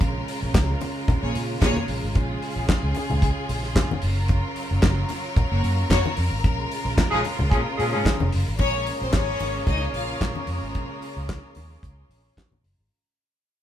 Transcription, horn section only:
7.11 F3 G#3 C#4 G#4
7.50 F3 G#3 C#4 G#4
7.77 F3 G#3 C#4 G#4
7.92 F3 G#3 C#4 G#4
8.58 A#3 C#4 G#4 C#5

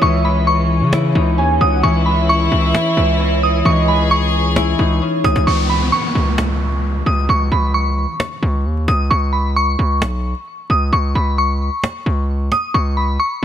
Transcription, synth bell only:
0.02 C#6
0.25 B5
0.47 C#6
1.61 D#6
1.83 C#6
2.06 B5
2.29 C#6
3.43 D#6
3.66 C#6
3.88 B5
4.11 C#6
5.25 D#6
5.47 C#6
5.70 B5
5.92 C#6
7.07 D#6
7.30 C#6
7.52 B5
7.74 C#6
8.88 D#6
9.11 C#6
9.33 B5
9.56 C#6
10.71 D#6
10.93 C#6
11.15 B5
11.38 C#6
12.52 D#6
12.74 C#6
12.97 B5
13.20 C#6

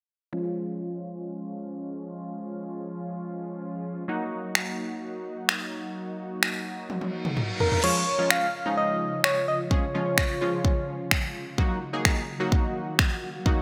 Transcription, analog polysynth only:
0.33 F3 G#3 C#4 F4
4.08 F#3 A#3 D#4 F#4
7.83 F3 G#3 C#4 F4
8.18 F3 G#3 C#4 F4
8.66 F3 G#3 C#4 D#4
9.71 F3 G#3 C#4 G#4
9.94 F3 G#3 C#4 F4
10.41 F3 G#3 C#4 F4
11.58 F#3 A#3 D#4 F#4
11.93 F#3 A#3 D#4 G#4
12.40 F#3 A#3 D#4 F#4
13.46 F#3 A#3 D#4 F#4

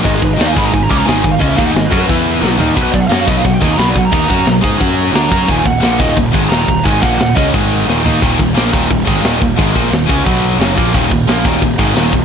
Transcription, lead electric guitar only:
0.05 D#5
0.15 G#4
0.25 B4
0.34 D#5
0.42 D5
0.47 F5
0.53 G#5
0.58 B5
0.66 A#5
0.73 G#5
0.82 A#5
0.91 D6
0.99 A#5
1.06 G#5
1.31 F5
1.40 D#5
1.49 E5
1.56 F5
1.66 F#5
1.73 G#5
1.79 D#5
1.85 B4
1.92 G#4
2.01 B4
2.83 B4
2.92 D5
3.00 F#5
3.08 F5
3.14 F#5
3.21 F5
3.27 D#5
3.37 F5
3.46 F#5
3.55 G5
3.63 G#5
3.73 A#5
3.79 B5
3.89 D5
3.97 F#5
4.05 A#5
5.15 A#5
5.50 G#5
5.67 F#5
5.81 F#5
5.98 D#5
6.50 A#5
6.84 G#5
7.02 F#5
7.18 F#5
7.36 D#5

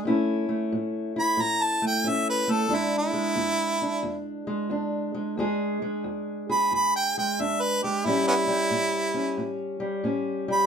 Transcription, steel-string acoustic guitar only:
0.05 A2 A3 C#4 E4
0.49 A3
0.72 A2
1.16 E4
1.37 A2
1.82 A3
2.04 A2 C#4
2.48 A3
2.69 E2 G#3 D4
3.13 G#3
3.36 E2
3.82 D4
4.03 E2
4.47 G#3
4.70 E2 D4
5.14 G#3
5.37 E2 G#3 D4 G#4
5.82 G#3
6.04 E2
6.49 G#4
6.72 E2
7.18 G#3
7.39 E2 D4
7.84 G#3
8.05 A2 G3 C#4
8.47 G3
8.71 A2
9.14 C#4
9.37 A2
9.80 G3
10.04 A2 C#4
10.48 G3

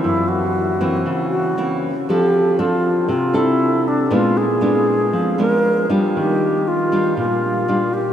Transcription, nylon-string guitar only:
Already playing: E3 A#3 C4
0.04 F#2
0.81 E3 A#3 C4
1.06 C#3
1.58 E3 A#3 C4
2.09 F3 C4 D4 A4
2.59 C4 D4 A4
3.09 C3
3.33 C4 D4 A4
4.11 A#2 G#3 B3 D4
4.61 G#3 B3 D4
5.13 F3
5.38 G#3 B3 D4
5.89 G3 D4 F4
6.16 D#3
6.92 G3 D4 F4
7.17 A#2
7.68 G3 D4 F4

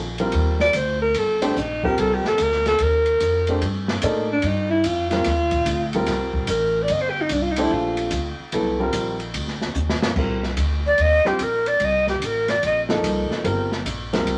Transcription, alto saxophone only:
0.61 D5
0.76 C5
1.02 A#4
1.19 A4
1.44 C4
1.58 D#4
1.85 G4
2.00 A4
2.14 G4
2.28 A4
2.42 A#4
2.68 A4
2.83 A#4
4.32 D4
4.46 D#4
4.70 E4
4.87 F4
5.10 F4
6.50 A#4
6.83 D5
6.91 D#5
7.01 C5
7.10 G4
7.21 D#4
7.32 D4
7.42 F4
7.51 D#4
7.62 E4
7.73 F4

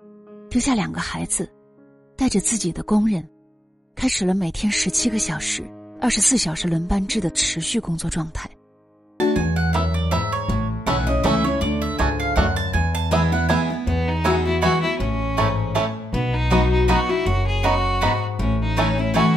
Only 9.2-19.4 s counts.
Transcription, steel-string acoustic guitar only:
9.20 D4 F#4
9.36 E2
9.74 F#2
10.12 G#2
10.49 A2
10.87 E3 A3 C#4 E4
11.07 C#4 E4
11.23 E3 A3 C#4 E4
11.44 C#4 E4
11.62 D3
11.99 G#2
12.37 F#2
12.74 E2
13.11 E3 G#3 B3 E4
13.32 B3 E4
13.49 E3 G#3 B3 E4
13.70 B3 E4
13.87 E2
14.25 E3 G#3 B3 F#4
14.45 B3 F#4
14.63 E3 G#3 B3 F#4
14.83 B3 F#4
15.00 A2
15.38 G#2
15.76 A2
16.14 B2
16.51 F#3 B3 D#4 F#4
16.88 F#3 B3 D#4 F#4
17.09 D#4 F#4
17.26 F#2
17.64 C#3
18.02 G#2
18.39 A2
18.77 E3 A3 C#4 E4
18.98 C#4 E4
19.14 E3 A3 C#4 E4

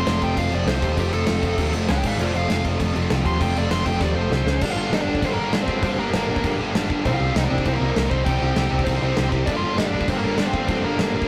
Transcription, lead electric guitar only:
Already playing: C6
0.23 G5
0.38 F5
0.55 D5
0.68 C5
0.84 C5
0.97 G4
1.14 A4
1.90 A#4 G5
2.06 D5 F5
2.20 F4 D5
2.35 F5
3.26 C6
3.42 G5
3.58 D5
3.71 C6
3.85 G5
4.00 D5
4.15 C5
4.62 D4 D5
4.70 F4 F5
4.93 D#4 D#5
5.01 D4 D5
5.24 C4 C5
5.32 A#3 A#4
5.53 D4 D5
5.61 C4 C5
5.83 C4 C5
5.99 A#3 A#4
7.06 C4 C5
7.12 F4 F5
7.37 D#4 D#5
7.45 D4 D5
7.68 C4 C5
7.73 A#3 A#4
8.11 C4 C5
8.24 G4 G5
8.84 C4 C5
9.46 D4 D5
9.53 F4 F5
9.78 D#4 D#5
9.85 D4 D5
10.10 C4 C5
10.16 A#3 A#4
10.38 D4 D5
10.45 C4 C5
10.68 C4 C5
10.83 A#3 A#4

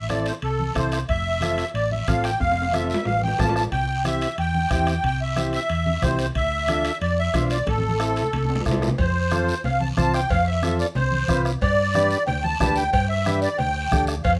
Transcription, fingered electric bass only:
Already playing: A1
0.43 C2
0.76 C2
1.09 F1
1.74 A1
2.08 A1
2.41 F1
3.06 A1
3.40 A1
3.72 C2
4.38 E2
4.71 E2
5.03 C2
5.70 E2
6.03 C2
6.35 D2
7.01 F2
7.34 B1
7.67 A1
8.34 C2
8.66 C2
8.99 F2
9.64 C2
9.97 C2
10.30 F2
10.96 C2
11.29 C2
11.62 G2
12.27 D2
12.61 D2
12.93 G2
13.59 D2
13.92 D2
14.25 F2

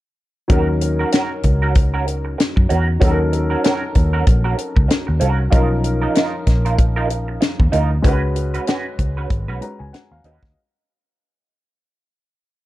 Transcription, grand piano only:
0.48 F#3 C#4 D#4
0.52 A#4
3.00 F#3 C#4 D#4
3.05 A4
3.11 A#4
5.50 F3 C#4 D#4
5.55 A#4
8.02 G#3 C#4 F#4
8.08 B4
9.61 G#3 C#4 F#4 B4 A#5
9.79 G#5
9.93 F#5
10.12 F5
10.25 D#5

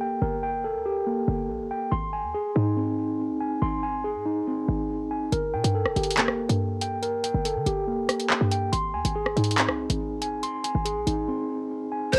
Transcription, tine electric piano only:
Already playing: A#3 G4 A4
0.01 G5
0.22 A#4
0.43 G5
0.64 A4
0.86 G4
1.07 A#3
1.71 G5
1.92 C6
2.13 G#5
2.35 G#4
2.56 D#4
2.77 C4
3.41 G#5
3.62 C6
3.83 G#5
4.04 G#4
4.26 D#4
4.47 C4
5.11 G#5
5.33 A#4
5.54 G5
5.75 A4
5.96 G4
6.18 A#3
6.81 G5
7.03 A#4
7.24 G5
7.45 A4
7.66 G4
7.88 A#3
8.52 G5
8.72 C6
8.94 G#5
9.15 G#4
9.36 D#4
9.58 C4
10.22 G#5
10.43 C6
10.64 G#5
10.85 G#4
11.07 D#4
11.28 C4
11.92 G#5
12.14 A#4

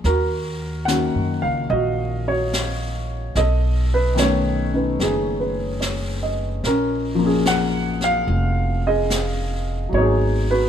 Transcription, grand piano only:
0.05 F#4 A#4
0.85 D#3 A#3 C#4 F#4 F#5
1.42 F5
1.70 F#4 D#5
2.28 F#4 C#5
3.37 A4 D#5
3.94 B4
4.15 D#3 B3 C#4
4.19 A3 C#5
4.72 C#4 D#4
4.76 B4
5.02 D#4 G#4
5.40 B4
5.81 C#5
6.23 D#5
6.66 C#4 A#4
7.15 F3
7.19 A#3
7.23 C#4 G#4
7.47 F#5
8.04 F5
8.87 G#4 D#5
9.89 F#3
9.93 B3 D#4 F#4 C#5
10.01 G#4
10.51 F#4 B4

